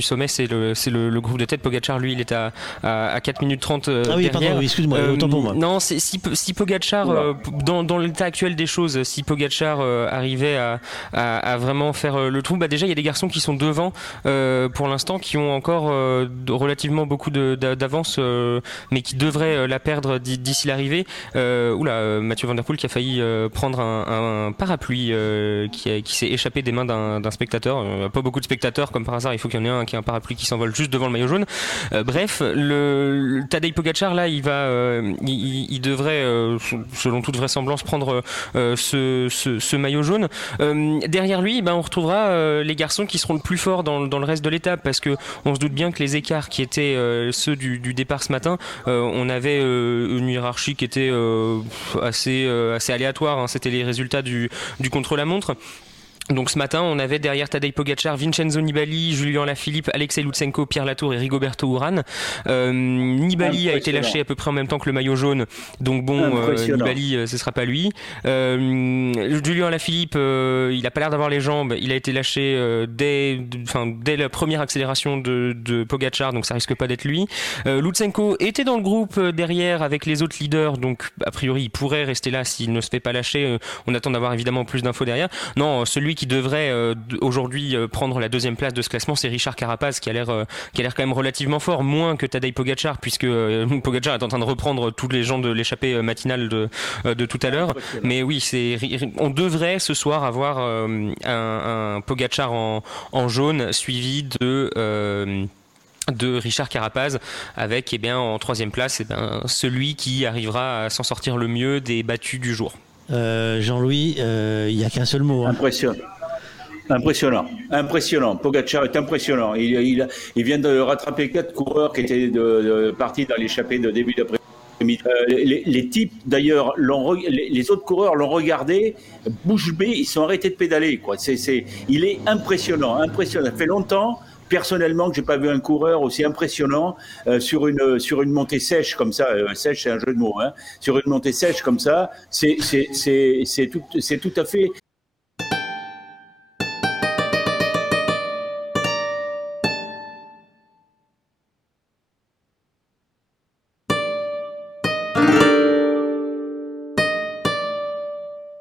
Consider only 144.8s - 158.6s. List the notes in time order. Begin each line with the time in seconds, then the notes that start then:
145.39 A5
145.51 G5
146.60 A5
146.83 G5
147.02 D#5
147.18 D5
147.33 D#5
147.46 D5
147.60 D#5
147.74 D5
147.91 D#5
148.08 D5
148.75 D5
148.84 A#5
149.64 A5
153.90 D5
154.84 D#5
155.15 A#3 D4
155.22 D#4
155.27 G4
155.32 A4 A#4
155.40 D5
156.98 D#5
157.45 D5